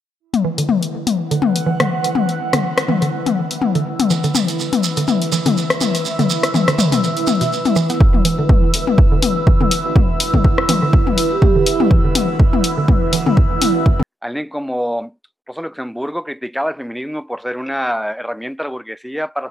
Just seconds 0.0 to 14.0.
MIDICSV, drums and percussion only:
0, 0, Header, 1, 3, 480
1, 0, Start_track
1, 0, Tempo, 487805
1, 198, Time_signature, 4, 2, 24, 8
1, 13804, End_track
2, 0, Start_track
2, 0, Title_t, "Shekere"
2, 4036, Note_on_c, 9, 82, 55
2, 4135, Note_off_c, 9, 82, 0
2, 4167, Note_on_c, 9, 82, 28
2, 4266, Note_off_c, 9, 82, 0
2, 4281, Note_on_c, 9, 82, 99
2, 4379, Note_off_c, 9, 82, 0
2, 4416, Note_on_c, 9, 82, 37
2, 4515, Note_off_c, 9, 82, 0
2, 4521, Note_on_c, 9, 82, 52
2, 4620, Note_off_c, 9, 82, 0
2, 4655, Note_on_c, 9, 82, 26
2, 4754, Note_off_c, 9, 82, 0
2, 4757, Note_on_c, 9, 82, 86
2, 4855, Note_off_c, 9, 82, 0
2, 4888, Note_on_c, 9, 82, 44
2, 4986, Note_off_c, 9, 82, 0
2, 4997, Note_on_c, 9, 82, 50
2, 5095, Note_off_c, 9, 82, 0
2, 5135, Note_on_c, 9, 82, 27
2, 5233, Note_off_c, 9, 82, 0
2, 5237, Note_on_c, 9, 82, 86
2, 5336, Note_off_c, 9, 82, 0
2, 5369, Note_on_c, 9, 82, 37
2, 5467, Note_off_c, 9, 82, 0
2, 5484, Note_on_c, 9, 82, 51
2, 5582, Note_off_c, 9, 82, 0
2, 5613, Note_on_c, 9, 82, 26
2, 5711, Note_off_c, 9, 82, 0
2, 5716, Note_on_c, 9, 82, 85
2, 5815, Note_off_c, 9, 82, 0
2, 5851, Note_on_c, 9, 82, 38
2, 5950, Note_off_c, 9, 82, 0
2, 5954, Note_on_c, 9, 82, 51
2, 6053, Note_off_c, 9, 82, 0
2, 6101, Note_on_c, 9, 82, 25
2, 6197, Note_off_c, 9, 82, 0
2, 6197, Note_on_c, 9, 82, 82
2, 6296, Note_off_c, 9, 82, 0
2, 6332, Note_on_c, 9, 82, 41
2, 6430, Note_off_c, 9, 82, 0
2, 6441, Note_on_c, 9, 82, 55
2, 6539, Note_off_c, 9, 82, 0
2, 6574, Note_on_c, 9, 82, 25
2, 6672, Note_off_c, 9, 82, 0
2, 6681, Note_on_c, 9, 82, 91
2, 6779, Note_off_c, 9, 82, 0
2, 6814, Note_on_c, 9, 82, 42
2, 6912, Note_off_c, 9, 82, 0
2, 6925, Note_on_c, 9, 82, 51
2, 7023, Note_off_c, 9, 82, 0
2, 7054, Note_on_c, 9, 82, 23
2, 7152, Note_off_c, 9, 82, 0
2, 7152, Note_on_c, 9, 82, 99
2, 7251, Note_off_c, 9, 82, 0
2, 7295, Note_on_c, 9, 82, 38
2, 7393, Note_off_c, 9, 82, 0
2, 7409, Note_on_c, 9, 82, 48
2, 7507, Note_off_c, 9, 82, 0
2, 7527, Note_on_c, 9, 82, 26
2, 7625, Note_off_c, 9, 82, 0
2, 7636, Note_on_c, 9, 82, 96
2, 7734, Note_off_c, 9, 82, 0
2, 7768, Note_on_c, 9, 82, 37
2, 7866, Note_off_c, 9, 82, 0
2, 13804, End_track
3, 0, Start_track
3, 0, Title_t, "Drums"
3, 331, Note_on_c, 9, 48, 41
3, 332, Note_on_c, 9, 42, 28
3, 430, Note_off_c, 9, 48, 0
3, 431, Note_off_c, 9, 42, 0
3, 572, Note_on_c, 9, 42, 52
3, 670, Note_off_c, 9, 42, 0
3, 677, Note_on_c, 9, 48, 42
3, 775, Note_off_c, 9, 48, 0
3, 812, Note_on_c, 9, 42, 41
3, 910, Note_off_c, 9, 42, 0
3, 1051, Note_on_c, 9, 48, 39
3, 1052, Note_on_c, 9, 42, 50
3, 1150, Note_off_c, 9, 42, 0
3, 1150, Note_off_c, 9, 48, 0
3, 1292, Note_on_c, 9, 42, 42
3, 1390, Note_off_c, 9, 42, 0
3, 1397, Note_on_c, 9, 48, 44
3, 1495, Note_off_c, 9, 48, 0
3, 1531, Note_on_c, 9, 42, 50
3, 1630, Note_off_c, 9, 42, 0
3, 1771, Note_on_c, 9, 37, 64
3, 1771, Note_on_c, 9, 42, 29
3, 1771, Note_on_c, 9, 48, 41
3, 1870, Note_off_c, 9, 37, 0
3, 1870, Note_off_c, 9, 42, 0
3, 1870, Note_off_c, 9, 48, 0
3, 2011, Note_on_c, 9, 42, 52
3, 2109, Note_off_c, 9, 42, 0
3, 2117, Note_on_c, 9, 48, 45
3, 2215, Note_off_c, 9, 48, 0
3, 2251, Note_on_c, 9, 42, 28
3, 2350, Note_off_c, 9, 42, 0
3, 2491, Note_on_c, 9, 37, 59
3, 2491, Note_on_c, 9, 42, 52
3, 2491, Note_on_c, 9, 48, 43
3, 2590, Note_off_c, 9, 37, 0
3, 2590, Note_off_c, 9, 42, 0
3, 2590, Note_off_c, 9, 48, 0
3, 2731, Note_on_c, 9, 37, 67
3, 2731, Note_on_c, 9, 42, 41
3, 2830, Note_off_c, 9, 37, 0
3, 2830, Note_off_c, 9, 42, 0
3, 2838, Note_on_c, 9, 48, 46
3, 2936, Note_off_c, 9, 48, 0
3, 2971, Note_on_c, 9, 42, 45
3, 3070, Note_off_c, 9, 42, 0
3, 3212, Note_on_c, 9, 42, 42
3, 3212, Note_on_c, 9, 48, 45
3, 3310, Note_off_c, 9, 42, 0
3, 3310, Note_off_c, 9, 48, 0
3, 3452, Note_on_c, 9, 42, 50
3, 3550, Note_off_c, 9, 42, 0
3, 3558, Note_on_c, 9, 48, 44
3, 3656, Note_off_c, 9, 48, 0
3, 3692, Note_on_c, 9, 42, 28
3, 3790, Note_off_c, 9, 42, 0
3, 3931, Note_on_c, 9, 48, 45
3, 3932, Note_on_c, 9, 42, 54
3, 4030, Note_off_c, 9, 42, 0
3, 4030, Note_off_c, 9, 48, 0
3, 4172, Note_on_c, 9, 42, 28
3, 4271, Note_off_c, 9, 42, 0
3, 4277, Note_on_c, 9, 48, 44
3, 4376, Note_off_c, 9, 48, 0
3, 4412, Note_on_c, 9, 42, 49
3, 4510, Note_off_c, 9, 42, 0
3, 4651, Note_on_c, 9, 48, 44
3, 4652, Note_on_c, 9, 42, 40
3, 4750, Note_off_c, 9, 42, 0
3, 4750, Note_off_c, 9, 48, 0
3, 4892, Note_on_c, 9, 42, 46
3, 4991, Note_off_c, 9, 42, 0
3, 4997, Note_on_c, 9, 48, 44
3, 5095, Note_off_c, 9, 48, 0
3, 5132, Note_on_c, 9, 42, 40
3, 5231, Note_off_c, 9, 42, 0
3, 5371, Note_on_c, 9, 48, 45
3, 5372, Note_on_c, 9, 42, 47
3, 5469, Note_off_c, 9, 48, 0
3, 5470, Note_off_c, 9, 42, 0
3, 5611, Note_on_c, 9, 37, 60
3, 5612, Note_on_c, 9, 42, 28
3, 5709, Note_off_c, 9, 37, 0
3, 5711, Note_off_c, 9, 42, 0
3, 5717, Note_on_c, 9, 48, 45
3, 5815, Note_off_c, 9, 48, 0
3, 5852, Note_on_c, 9, 42, 50
3, 5951, Note_off_c, 9, 42, 0
3, 6091, Note_on_c, 9, 48, 41
3, 6092, Note_on_c, 9, 42, 26
3, 6190, Note_off_c, 9, 48, 0
3, 6191, Note_off_c, 9, 42, 0
3, 6331, Note_on_c, 9, 37, 55
3, 6332, Note_on_c, 9, 42, 50
3, 6429, Note_off_c, 9, 37, 0
3, 6430, Note_off_c, 9, 42, 0
3, 6437, Note_on_c, 9, 48, 46
3, 6536, Note_off_c, 9, 48, 0
3, 6572, Note_on_c, 9, 37, 62
3, 6572, Note_on_c, 9, 42, 38
3, 6670, Note_off_c, 9, 37, 0
3, 6670, Note_off_c, 9, 42, 0
3, 6677, Note_on_c, 9, 45, 85
3, 6775, Note_off_c, 9, 45, 0
3, 6812, Note_on_c, 9, 42, 47
3, 6812, Note_on_c, 9, 48, 44
3, 6910, Note_off_c, 9, 42, 0
3, 6910, Note_off_c, 9, 48, 0
3, 7052, Note_on_c, 9, 42, 39
3, 7150, Note_off_c, 9, 42, 0
3, 7157, Note_on_c, 9, 48, 45
3, 7256, Note_off_c, 9, 48, 0
3, 7292, Note_on_c, 9, 42, 46
3, 7390, Note_off_c, 9, 42, 0
3, 7532, Note_on_c, 9, 42, 27
3, 7532, Note_on_c, 9, 48, 47
3, 7630, Note_off_c, 9, 42, 0
3, 7630, Note_off_c, 9, 48, 0
3, 7772, Note_on_c, 9, 42, 48
3, 7870, Note_off_c, 9, 42, 0
3, 7877, Note_on_c, 9, 36, 118
3, 7975, Note_off_c, 9, 36, 0
3, 8012, Note_on_c, 9, 48, 42
3, 8110, Note_off_c, 9, 48, 0
3, 8118, Note_on_c, 9, 46, 98
3, 8216, Note_off_c, 9, 46, 0
3, 8357, Note_on_c, 9, 36, 112
3, 8358, Note_on_c, 9, 48, 44
3, 8455, Note_off_c, 9, 36, 0
3, 8456, Note_off_c, 9, 48, 0
3, 8597, Note_on_c, 9, 46, 92
3, 8696, Note_off_c, 9, 46, 0
3, 8732, Note_on_c, 9, 48, 44
3, 8830, Note_off_c, 9, 48, 0
3, 8837, Note_on_c, 9, 36, 111
3, 8935, Note_off_c, 9, 36, 0
3, 9077, Note_on_c, 9, 46, 91
3, 9078, Note_on_c, 9, 48, 43
3, 9176, Note_off_c, 9, 46, 0
3, 9176, Note_off_c, 9, 48, 0
3, 9317, Note_on_c, 9, 36, 118
3, 9416, Note_off_c, 9, 36, 0
3, 9452, Note_on_c, 9, 48, 46
3, 9550, Note_off_c, 9, 48, 0
3, 9558, Note_on_c, 9, 46, 88
3, 9656, Note_off_c, 9, 46, 0
3, 9797, Note_on_c, 9, 36, 122
3, 9797, Note_on_c, 9, 48, 47
3, 9895, Note_off_c, 9, 36, 0
3, 9896, Note_off_c, 9, 48, 0
3, 10038, Note_on_c, 9, 46, 97
3, 10136, Note_off_c, 9, 46, 0
3, 10171, Note_on_c, 9, 36, 60
3, 10172, Note_on_c, 9, 48, 45
3, 10270, Note_off_c, 9, 36, 0
3, 10270, Note_off_c, 9, 48, 0
3, 10277, Note_on_c, 9, 36, 110
3, 10376, Note_off_c, 9, 36, 0
3, 10412, Note_on_c, 9, 37, 62
3, 10510, Note_off_c, 9, 37, 0
3, 10518, Note_on_c, 9, 46, 99
3, 10518, Note_on_c, 9, 48, 45
3, 10616, Note_off_c, 9, 46, 0
3, 10616, Note_off_c, 9, 48, 0
3, 10757, Note_on_c, 9, 36, 122
3, 10856, Note_off_c, 9, 36, 0
3, 10892, Note_on_c, 9, 48, 44
3, 10990, Note_off_c, 9, 48, 0
3, 10998, Note_on_c, 9, 46, 94
3, 11096, Note_off_c, 9, 46, 0
3, 11237, Note_on_c, 9, 36, 115
3, 11238, Note_on_c, 9, 48, 45
3, 11336, Note_off_c, 9, 36, 0
3, 11336, Note_off_c, 9, 48, 0
3, 11478, Note_on_c, 9, 46, 85
3, 11576, Note_off_c, 9, 46, 0
3, 11612, Note_on_c, 9, 48, 47
3, 11711, Note_off_c, 9, 48, 0
3, 11717, Note_on_c, 9, 36, 122
3, 11815, Note_off_c, 9, 36, 0
3, 11958, Note_on_c, 9, 46, 105
3, 11958, Note_on_c, 9, 48, 45
3, 12056, Note_off_c, 9, 46, 0
3, 12056, Note_off_c, 9, 48, 0
3, 12197, Note_on_c, 9, 36, 114
3, 12295, Note_off_c, 9, 36, 0
3, 12332, Note_on_c, 9, 48, 48
3, 12430, Note_off_c, 9, 48, 0
3, 12438, Note_on_c, 9, 46, 97
3, 12536, Note_off_c, 9, 46, 0
3, 12677, Note_on_c, 9, 36, 124
3, 12678, Note_on_c, 9, 48, 50
3, 12775, Note_off_c, 9, 36, 0
3, 12776, Note_off_c, 9, 48, 0
3, 12918, Note_on_c, 9, 46, 97
3, 13016, Note_off_c, 9, 46, 0
3, 13052, Note_on_c, 9, 48, 47
3, 13150, Note_off_c, 9, 48, 0
3, 13157, Note_on_c, 9, 36, 126
3, 13255, Note_off_c, 9, 36, 0
3, 13398, Note_on_c, 9, 46, 92
3, 13398, Note_on_c, 9, 48, 45
3, 13496, Note_off_c, 9, 46, 0
3, 13496, Note_off_c, 9, 48, 0
3, 13637, Note_on_c, 9, 36, 116
3, 13735, Note_off_c, 9, 36, 0
3, 13772, Note_on_c, 9, 48, 43
3, 13804, Note_off_c, 9, 48, 0
3, 13804, End_track
0, 0, End_of_file